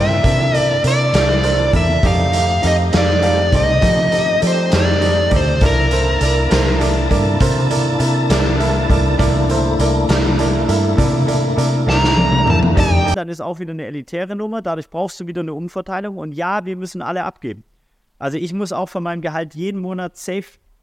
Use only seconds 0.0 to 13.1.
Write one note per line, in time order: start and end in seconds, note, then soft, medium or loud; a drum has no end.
0.00 0.22 G2 medium
0.00 2.00 A#3 medium
0.00 2.00 D4 medium
0.00 0.16 E4 medium
0.00 2.00 E4 medium
0.00 0.16 A4 soft
0.00 2.00 A4 medium
0.00 0.16 A#4 soft
0.00 0.17 C5 medium
0.00 0.58 E5 medium
0.22 0.80 C3 medium
0.22 0.46 E4 soft
0.22 0.46 A4 soft
0.22 0.46 A#4 soft
0.22 0.46 D5 medium
0.22 kick loud
0.22 closed hi-hat medium
0.51 0.75 E4 soft
0.51 0.75 A4 soft
0.51 0.76 A#4 soft
0.51 0.76 D5 soft
0.51 closed hi-hat soft
0.58 0.82 D5 medium
0.83 1.11 C3 medium
0.83 1.06 E4 soft
0.83 1.06 A4 soft
0.83 1.06 A#4 soft
0.83 1.07 D5 soft
0.83 closed hi-hat medium
0.87 1.71 D5 medium
1.14 1.69 C2 medium
1.14 1.36 E4 soft
1.14 1.36 A4 soft
1.14 1.36 A#4 soft
1.14 1.37 D5 medium
1.14 snare medium
1.14 closed hi-hat medium
1.43 1.66 E4 soft
1.43 1.66 A4 soft
1.43 1.66 A#4 soft
1.43 1.66 C5 medium
1.43 closed hi-hat medium
1.73 2.01 E2 medium
1.73 1.95 E4 soft
1.73 1.96 A4 soft
1.73 1.96 A#4 soft
1.73 1.96 D5 medium
1.73 2.06 E5 medium
1.73 kick medium
1.73 closed hi-hat medium
2.03 2.59 F2 medium
2.03 5.58 A3 medium
2.03 5.58 C4 medium
2.03 2.26 D#4 medium
2.03 5.58 D#4 medium
2.03 2.26 G4 medium
2.03 5.58 G4 medium
2.03 2.26 A4 medium
2.03 2.27 D5 medium
2.03 2.66 F5 medium
2.03 kick medium
2.03 closed hi-hat medium
2.32 2.55 D#4 soft
2.32 2.55 G4 soft
2.32 2.55 A4 soft
2.32 2.56 F5 soft
2.32 closed hi-hat medium
2.62 2.91 F2 medium
2.62 2.85 D#4 medium
2.62 2.85 G4 soft
2.62 2.86 A4 soft
2.62 2.86 F5 soft
2.62 closed hi-hat soft
2.67 2.75 D#5 medium
2.92 3.49 F2 medium
2.92 3.15 D#4 soft
2.92 3.15 G4 soft
2.92 3.15 A4 soft
2.92 3.16 F5 medium
2.92 snare medium
2.92 closed hi-hat medium
2.97 3.56 D5 medium
3.22 3.45 D#4 medium
3.22 3.45 G4 soft
3.22 3.45 A4 medium
3.22 3.45 F5 medium
3.22 closed hi-hat soft
3.52 3.80 C2 medium
3.52 3.75 D#4 soft
3.52 3.75 G4 soft
3.52 3.76 A4 soft
3.52 3.76 C5 medium
3.52 4.40 D#5 medium
3.52 kick medium
3.52 closed hi-hat medium
3.82 4.38 F3 medium
3.82 4.04 D#4 medium
3.82 4.05 G4 soft
3.82 4.05 A4 soft
3.82 4.05 D#5 medium
3.82 kick medium
3.82 closed hi-hat medium
4.10 4.34 D#4 soft
4.10 4.34 G4 soft
4.10 4.34 A4 soft
4.10 4.35 D#5 soft
4.10 closed hi-hat soft
4.41 4.70 F3 medium
4.41 4.64 D#4 soft
4.41 4.64 G4 soft
4.41 4.64 A4 soft
4.41 4.65 D5 medium
4.41 closed hi-hat soft
4.47 4.75 C5 medium
4.72 5.28 F2 medium
4.72 4.94 D#4 soft
4.72 4.94 G4 soft
4.72 4.95 A4 soft
4.72 4.95 D5 medium
4.72 snare loud
4.72 closed hi-hat medium
4.77 5.30 D5 medium
5.01 5.24 D#4 soft
5.01 5.24 G4 soft
5.01 5.24 A4 soft
5.01 5.25 D#5 soft
5.01 closed hi-hat soft
5.30 5.59 D2 medium
5.30 5.53 D#4 medium
5.30 5.54 G4 soft
5.30 5.54 A4 soft
5.30 5.54 D5 medium
5.30 kick medium
5.30 closed hi-hat medium
5.36 5.62 C5 medium
5.61 6.17 C2 medium
5.61 9.16 A#3 medium
5.61 9.16 D4 medium
5.61 5.84 E4 medium
5.61 9.16 E4 medium
5.61 5.84 A4 medium
5.61 5.84 A#4 medium
5.61 5.85 D5 medium
5.61 9.16 A5 medium
5.61 kick medium
5.61 closed hi-hat medium
5.66 6.79 A#4 medium
5.91 6.13 E4 medium
5.91 6.14 A4 soft
5.91 6.14 A#4 soft
5.91 6.14 C5 medium
5.91 closed hi-hat soft
6.20 6.48 C2 medium
6.20 6.43 E4 soft
6.20 6.43 A4 soft
6.20 6.44 A#4 soft
6.20 6.44 D5 medium
6.20 closed hi-hat medium
6.49 7.07 C2 medium
6.49 6.72 E4 medium
6.49 6.73 A4 medium
6.49 6.73 A#4 soft
6.49 6.73 C5 medium
6.49 snare loud
6.49 closed hi-hat medium
6.80 7.03 E4 medium
6.80 7.03 A4 medium
6.80 7.03 A#4 medium
6.80 7.03 D5 medium
6.80 closed hi-hat medium
7.09 7.38 G2 medium
7.09 7.32 E4 medium
7.09 7.32 A4 medium
7.09 7.33 A#4 medium
7.09 7.33 D5 medium
7.09 kick medium
7.09 closed hi-hat medium
7.40 7.96 C3 medium
7.40 7.62 E4 medium
7.40 7.63 A4 medium
7.40 7.63 A#4 medium
7.40 7.63 C5 medium
7.40 kick medium
7.40 closed hi-hat medium
7.69 7.92 E4 medium
7.69 7.92 A4 soft
7.69 7.93 A#4 medium
7.69 7.93 D5 medium
7.69 closed hi-hat medium
7.98 8.27 C3 medium
7.98 8.21 E4 medium
7.98 8.22 A4 soft
7.98 8.22 A#4 soft
7.98 8.22 E5 medium
7.98 closed hi-hat medium
8.29 8.85 C2 medium
8.29 8.52 E4 medium
8.29 8.52 A4 medium
8.29 8.52 A#4 medium
8.29 8.52 D5 medium
8.29 snare loud
8.29 closed hi-hat medium
8.58 8.81 E4 medium
8.58 8.82 A4 medium
8.58 8.82 A#4 medium
8.58 8.82 E5 medium
8.58 closed hi-hat medium
8.89 9.17 C2 medium
8.89 9.12 E4 medium
8.89 9.12 A4 medium
8.89 9.12 A#4 medium
8.89 9.12 D5 medium
8.89 kick medium
8.89 closed hi-hat medium
9.18 9.75 C2 medium
9.18 12.74 A3 medium
9.18 12.73 A#3 soft
9.18 12.73 D4 medium
9.18 9.41 E4 medium
9.18 12.73 E4 medium
9.18 9.41 A4 medium
9.18 9.42 A#4 medium
9.18 9.42 D5 medium
9.18 kick medium
9.18 closed hi-hat medium
9.49 9.71 E4 medium
9.49 9.72 A4 soft
9.49 9.72 A#4 soft
9.49 9.72 C5 medium
9.49 closed hi-hat soft
9.79 10.06 C2 medium
9.79 10.01 E4 medium
9.79 10.02 A4 medium
9.79 10.02 A#4 medium
9.79 10.02 D5 medium
9.79 closed hi-hat medium
10.09 10.64 C2 medium
10.09 10.31 E4 medium
10.09 10.31 A4 soft
10.09 10.32 A#4 soft
10.09 10.32 D5 medium
10.09 snare loud
10.09 closed hi-hat medium
10.38 10.61 E4 medium
10.38 10.61 A4 medium
10.38 10.62 A#4 medium
10.38 10.62 D5 medium
10.38 closed hi-hat medium
10.68 10.96 G2 medium
10.68 10.91 E4 medium
10.68 10.91 A4 medium
10.68 10.91 A#4 medium
10.68 10.92 E5 medium
10.68 closed hi-hat medium
10.97 11.54 C3 medium
10.97 11.20 E4 medium
10.97 11.20 A4 medium
10.97 11.21 A#4 medium
10.97 11.21 D5 medium
10.97 kick medium
10.97 closed hi-hat medium
11.27 11.50 E4 medium
11.27 11.50 A4 medium
11.27 11.50 A#4 soft
11.27 11.50 D5 medium
11.27 closed hi-hat soft
11.56 11.85 C3 medium
11.56 11.79 E4 medium
11.56 11.80 A4 medium
11.56 11.80 A#4 medium
11.56 11.80 D5 medium
11.56 closed hi-hat soft
11.86 12.43 C2 medium
11.86 12.09 E4 soft
11.86 12.09 A4 soft
11.86 12.10 A#4 soft
11.86 12.10 D5 medium
11.86 12.50 A#5 loud
11.86 snare medium
12.04 snare medium
12.16 12.39 E4 soft
12.16 12.39 A4 soft
12.16 12.40 A#4 soft
12.16 12.40 D5 medium
12.16 high tom medium
12.32 mid tom medium
12.44 12.74 E2 medium
12.44 12.68 E4 soft
12.44 12.68 A4 soft
12.44 12.69 A#4 soft
12.44 12.69 D5 medium
12.44 mid tom medium
12.50 12.58 A5 medium
12.63 floor tom medium
12.75 13.14 F2 medium
12.75 13.14 A3 medium
12.75 13.14 D4 medium
12.75 12.98 D#4 medium
12.75 13.14 D#4 medium
12.75 12.99 G4 medium
12.75 13.14 G4 medium
12.75 12.99 A4 soft
12.75 12.99 D5 medium
12.75 kick medium
12.75 closed hi-hat medium
12.80 13.14 G5 medium
13.05 13.14 D#4 soft
13.05 13.14 G4 soft
13.05 13.14 A4 soft
13.05 13.14 D5 medium
13.05 closed hi-hat medium